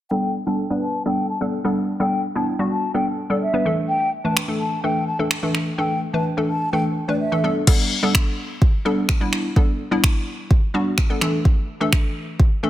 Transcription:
0.11 G3 B3 D4 A4 G5
0.47 G3 B3 D4 A4 A5
0.70 G3 B3 D4 B4
0.82 A5
1.06 G3 B3 D4 A4 G5
1.29 A5
1.41 G3 B3 D4 A4
1.64 G3 B3 D4 A4
2.00 G3 B3 D4 A4 G5
2.35 G3 B3 D4 E4 A5
2.59 G3 B3 D4 F#4
2.71 A5
2.94 G3 B3 D4 A4 G5
3.30 G3 B3 D4 A4 D5
3.42 E5
3.53 G3 B3 D4 B4
3.65 E3 A3 D4 A4
3.89 G5
4.24 E3 A3 D4 B4 A5
4.37 finger snap
4.48 E3 A3 D4 A4
4.60 A5
4.83 E3 A3 D4 A4 G5
5.07 A5
5.19 E3 A3 D4 A4
5.31 finger snap
5.43 E3 A3 D4 A4
5.55 finger snap
5.78 E3 A3 D4 A4 G5
6.13 E3 A3 D4 B4 A5
6.37 E3 A3 D4 A4
6.49 A5
6.73 E3 A3 D4 A4 G5
7.08 E3 A3 D4 B4 D5
7.20 E5
7.32 E3 A3 D4 A4
7.44 G3 B3 D4 A4
7.67 G3 B3 D4 A4, kick, crash
8.03 G3 B3 D4 A4
8.15 finger snap, kick
8.62 kick
8.85 G3 B3 D4 A4
9.09 finger snap, kick
9.21 G3 B3 D4 E4
9.33 finger snap
9.56 G3 B3 D4 A4, kick
9.91 G3 B3 D4 E4
10.04 finger snap, kick
10.51 kick
10.74 G3 B3 D4 F#4
10.98 finger snap, kick
11.10 G3 B3 D4 A4
11.21 E3 A3 D4 A4, finger snap
11.45 kick
11.81 E3 A3 D4 A4
11.93 finger snap, kick
12.40 kick
12.63 E3 A3 D4 A4

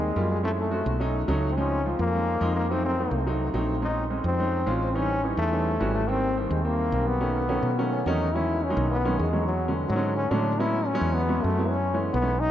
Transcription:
Already playing: D#2 G#3
0.16 F#2 G3 A#3 C4 F4
0.31 G#3
0.43 G#3 A3 C#4 E4
0.60 A3
0.71 G#3 A3 C#4 F#4
0.86 B1
1.00 F#3 A3 C#4 D#4
1.28 C#2 F#3 A3 C#4 D#4
1.50 C4
1.57 F3 G#3 C4 C#4 D#4
1.86 F3 G#3 C4 F4
1.99 F2 A#3
2.14 F3 G#3 C4 D#4
2.41 F2 F3 G#3 C4 D#4
2.56 A#3
2.70 F#3 A3 C4 D#4
2.85 C4
2.99 F#3 A3 C4 D#4
3.11 C2
3.26 F#3 A3 C4 D#4
3.54 A#1 F#3 A3 C4 D#4
3.82 G#3 C4 C#4 D#4
4.10 G#3 C4 C#4 D#4
4.24 F2 C4
4.40 G#3 C4 C#4 D#4
4.66 A1 G#3 C4 C#4 F4
4.83 C4
4.94 E3 G3 C#4 D#4
5.24 E3 G3 C#4 D#4
5.37 E2 A3
5.52 E3 G3 C#4 D#4
5.80 G#1 E3 G3 C#4 F#4
5.94 A3
6.08 D#3 G3 A#3 C4
6.37 D#3 G3 A#3 C4
6.50 D#2 G#3
6.64 D#3 G3 A#3 C4
6.92 B1 D#3 G3 A#3 C4
7.08 B3
7.20 D#3 F#3 A3 C#4
7.49 D#3 F#3 A3 C#4
7.62 B2
7.78 D#3 F#3 A3 C#4
7.93 C#4
8.06 E2 D#3 F#3 A3 C#4 D#4
8.34 D#3 F#3 G#3 C#4 E4
8.63 C#4
8.69 D#3 F#3 G#3 D#4
8.77 B1
8.91 B3
9.05 D#3 F#3 G#3 C#4
9.19 E2 G#3
9.33 D#3 F#3 G#3 C#4
9.46 F#3
9.68 D3 F#3 G#3 C#4
9.88 G#2 F#3
9.95 D3 F#3 G#3 C#4
10.16 C#4
10.30 A2 D3 F#3 G#3 C#4 D4
10.59 F#3 G#3 B3 C#4 E4
10.86 C#4
10.94 F#3 G#3 B3 C#4
11.01 E2
11.14 B3
11.28 F#3 G#3 B3 C#4
11.44 F#2 A3
11.58 F#3 G#3 B3 E4
11.70 C#4
11.94 E3 G#3 A3 C#4
12.12 B1 B3
12.21 E3 G#3 A3 C#4
12.40 D#4

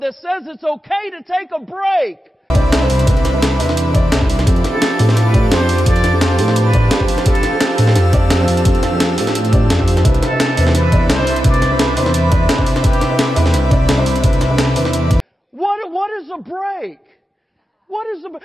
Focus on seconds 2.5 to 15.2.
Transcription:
Already playing: C2 C4 E5 B5 D6
2.54 C3 C4 D4 E4 D5, kick, closed hi-hat
2.72 snare, closed hi-hat
2.81 C3 C4 D4 E4 C5
2.90 C2, open hi-hat
2.99 closed hi-hat
3.06 C3 C4 D4 E4 B4, kick, closed hi-hat
3.17 closed hi-hat
3.25 snare, closed hi-hat
3.33 C3 C4 D4 E4 B4
3.42 snare, closed hi-hat
3.59 E2 C3 C4 D4 E4 B4, open hi-hat
3.69 snare
3.77 closed hi-hat
3.94 C3 C4 D4 E4 D5, kick, closed hi-hat
4.12 C2, snare, closed hi-hat
4.21 C3 C4 D4 E4 C5, kick
4.30 open hi-hat
4.39 snare, closed hi-hat
4.46 F2 F3 C4 D4 G4 A4 F5 A5 D6, kick, closed hi-hat
4.56 closed hi-hat
4.64 A4, snare, closed hi-hat
4.73 F3 C4 D4 G4 A4
4.82 snare, closed hi-hat
4.98 A2 F3 C4 D4 G4 A4, open hi-hat
5.09 C5, snare
5.17 B4, snare, closed hi-hat
5.33 F3 C4 D4 G4 D5, kick, closed hi-hat
5.52 F2 C5, snare, closed hi-hat
5.60 F3 C4 D4 G4 C5
5.69 open hi-hat
5.78 closed hi-hat
5.86 F3 C4 D4 G4 A4 D5, kick, closed hi-hat
5.96 closed hi-hat
6.04 snare, closed hi-hat
6.12 F3 C4 D4 G4 A4
6.21 C5, snare, closed hi-hat
6.38 A2 F3 C4 D4 G4 A4 C5, open hi-hat
6.48 snare
6.56 B4, closed hi-hat
6.73 F3 C4 D4 G4 D5, kick, closed hi-hat
6.91 snare, closed hi-hat
6.99 F3 C4 D4 G4 C5, kick
7.08 open hi-hat
7.18 snare, closed hi-hat
7.25 F3 C4 D4 G4 A4 E6, kick, closed hi-hat
7.35 closed hi-hat
7.43 snare, closed hi-hat
7.52 F3 C4 D4 G4 A4
7.61 snare, closed hi-hat
7.77 A2 F3 C4 D4 G4 A4, open hi-hat
7.87 snare
7.96 F2, snare, closed hi-hat
8.12 F3 C4 D4 G4 D5, kick, closed hi-hat
8.30 snare, closed hi-hat
8.39 F3 C4 D4 G4 C5
8.48 F2, open hi-hat
8.57 closed hi-hat
8.65 F3 C4 D4 G4 A4, kick, closed hi-hat
8.75 closed hi-hat
8.83 snare, closed hi-hat
8.91 F3 C4 D4 G4 A4
9.00 snare, closed hi-hat
9.17 A2 F3 C4 D4 G4 A4, open hi-hat
9.27 snare, closed hi-hat
9.35 closed hi-hat
9.45 closed hi-hat
9.52 F3 C4 D4 G4 D5, kick, closed hi-hat
9.70 F2, snare, closed hi-hat
9.79 F3 C4 D4 G4 C5, kick
9.88 open hi-hat
9.97 snare, closed hi-hat
10.04 C2 C3 C4 D4 E4 B4 E5 B5 D6, kick, closed hi-hat
10.14 closed hi-hat
10.23 A4, snare, closed hi-hat
10.31 C3 C4 D4 E4 B4
10.40 snare, closed hi-hat
10.57 E2 C3 C4 D4 E4 B4, open hi-hat
10.67 snare
10.75 B4, snare, closed hi-hat
10.92 C3 C4 D4 E4 D5, kick, closed hi-hat
11.09 C2 C5, snare, closed hi-hat
11.18 C3 C4 D4 E4 C5
11.27 open hi-hat
11.36 closed hi-hat
11.44 C3 C4 D4 E4 B4 D5, kick, closed hi-hat
11.54 closed hi-hat
11.62 snare, closed hi-hat
11.70 C3 C4 D4 E4 B4
11.79 B4, snare, closed hi-hat
11.96 E2 C3 C4 D4 E4 B4 C5, open hi-hat
12.06 snare
12.14 B4, closed hi-hat
12.31 C3 C4 D4 E4 D5, kick, closed hi-hat
12.49 snare, closed hi-hat
12.58 C3 C4 D4 E4 C5, kick
12.66 open hi-hat
12.76 snare, closed hi-hat
12.83 C3 C4 D4 E4 G4 B4, kick, closed hi-hat
12.93 closed hi-hat
13.01 snare, closed hi-hat
13.10 C3 C4 D4 E4 B4
13.19 snare, closed hi-hat
13.36 E2 C3 C4 D4 E4 B4, open hi-hat
13.46 snare
13.54 C2, snare, closed hi-hat
13.70 C3 C4 D4 E4 D5, kick, closed hi-hat
13.89 snare, closed hi-hat
13.98 C3 C4 D4 E4 C5
14.06 C2, open hi-hat
14.16 closed hi-hat
14.23 C3 C4 D4 E4 B4, kick, closed hi-hat
14.33 closed hi-hat
14.41 snare, closed hi-hat
14.50 C3 C4 D4 E4 B4
14.58 snare, closed hi-hat
14.75 E2 C3 C4 D4 E4 B4, open hi-hat
14.85 snare
14.93 closed hi-hat
15.10 C3 C4 D4 E4 B4, kick, closed hi-hat

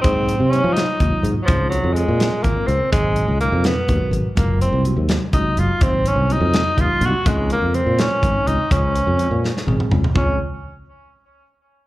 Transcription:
0.01 G#2 C3 F#3 G#3 A#3 C4 D#4, kick, closed hi-hat
0.29 closed hi-hat
0.40 C3
0.50 C3 F#3 G#3 A#3 C#4 D#4, closed hi-hat
0.64 F3
0.73 D#4, closed hi-hat
0.77 snare
1.00 D#2 C3 F#3 G#3 A#3 F4, kick, closed hi-hat
1.12 muted fretless electric bass stroke
1.23 G#2, closed hi-hat
1.42 F3 F#3
1.48 C#2 C#3 F3 G#3 C4 D#4, kick, closed hi-hat
1.69 F#3, closed hi-hat
1.84 F2
1.94 C#3 F3 G#3 C4, closed hi-hat
1.98 F4
2.08 A#2
2.20 snare, closed hi-hat
2.42 G#1 C#3 F3 G#3 A#3 C4, kick, closed hi-hat
2.46 F4
2.56 muted fretless electric bass stroke
2.66 C#2 C4, closed hi-hat
2.91 G#1 B2 F#3 G#3 A#3 D#4, kick, closed hi-hat
3.16 closed hi-hat
3.28 C#2
3.40 B2 F#3 G#3 A#3 D#4, closed hi-hat
3.52 F2
3.64 B3, snare, closed hi-hat
3.87 D#2 B2 F#3 G#3 F#4 A#4, kick, closed hi-hat
4.00 muted fretless electric bass stroke
4.11 G#1, closed hi-hat
4.36 F#1 C3 F#3 G#3 A#3 F4, kick, closed hi-hat
4.61 C4, closed hi-hat
4.73 C2
4.83 C3 F#3 G#3 A#3 F#4, closed hi-hat
4.97 D#2
5.09 snare, closed hi-hat
5.32 C#2 C3 F#3 G#3 A#3 D#4 F#4, kick, closed hi-hat
5.45 muted fretless electric bass stroke
5.57 F#1 F4, closed hi-hat
5.79 G#1 C3 F#3 G#3 A#3 C4 D#4, kick, closed hi-hat
6.06 C#4, closed hi-hat
6.16 C2
6.28 C3 F#3 G#3 A#3 D#4 F#4, closed hi-hat
6.40 F2
6.54 snare, closed hi-hat
6.76 D#2 C3 F#3 G#3 A#3 D#4 F4, kick, closed hi-hat
6.90 muted fretless electric bass stroke
7.01 C2 F#4, closed hi-hat
7.25 C#2 C#3 F3 G#3 C4 D#4, kick, closed hi-hat
7.50 A#3, closed hi-hat
7.62 F2
7.73 C#3 F3 G#3 C4 F4, closed hi-hat
7.87 A#2
7.99 C#4, snare, closed hi-hat
8.21 G#1 C#3 F3 G#3 C4 D#4, kick, closed hi-hat
8.35 muted fretless electric bass stroke
8.47 C#2 D#4, closed hi-hat
8.71 C#2 C#3 F3 G#3 C#4 F4 C5, kick, closed hi-hat
8.96 closed hi-hat
9.07 F2
9.18 C#3 F3 G#3 F4 C5, closed hi-hat
9.31 A#2
9.44 snare
9.57 snare
9.66 G#1 C#3 F3 G#3 C4 G#4, high tom
9.80 muted fretless electric bass stroke, mid tom
9.91 C#2, mid tom
10.04 floor tom
10.14 C#2 C#3 F3 G#3 C4 C#4 F4, kick, floor tom

